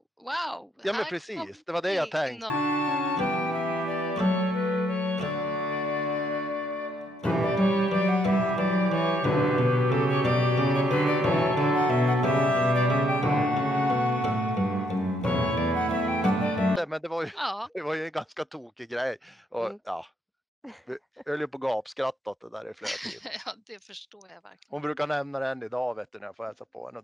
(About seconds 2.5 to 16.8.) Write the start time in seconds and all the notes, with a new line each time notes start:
Already playing: D3 D4 F#4 D5 A5
2.54 D4
2.87 C#4
3.17 E3 B3 G4 B4 G5
3.53 E5
3.87 D5
4.16 F#3 A3 F#4 A4 C#5
4.21 F#3
4.54 B4
4.88 C#5
5.18 D3 A3 F#4 A4 D5
5.23 F#4
7.24 E3 G3 G4 B4, frame drum
7.43 D5
7.58 G3 C#5
7.91 E3 F#3 D5
8.09 F#5
8.24 E3 G3 B3 E4 G4 E5, frame drum
8.58 E3 F#3 D5
8.92 E3 C#5
9.24 D3 F#3 B4, frame drum
9.58 B2
9.91 C#3 A4
10.09 C#5
10.24 B2 A3 D5 F#5, frame drum
10.57 C#3
10.75 C#5
10.90 D3 B4
11.07 D5
11.23 E3 A4 C#5, frame drum
11.56 D3 D5
11.74 F#5
11.90 B2 E5
12.08 F#5
12.22 C#3 G3 B3 E4 G4 E5, frame drum
12.57 B2
12.75 D5
12.89 C#3 E5
13.07 G5
13.22 D3 A3 F#4 F#5, frame drum
13.56 C#3
13.90 B2
14.23 A2 A3 D4 A4, frame drum
14.57 G2
14.90 F#2
15.24 E2 A3 E4 C#5, frame drum
15.57 E2 D5
15.75 F#5
15.90 E2 E5
16.08 G5
16.23 G2 A3 D4 A4 F#5, frame drum
16.41 D5
16.57 F#2 E5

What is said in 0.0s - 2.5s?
wow. Ja men precis, det var det jag tänkte.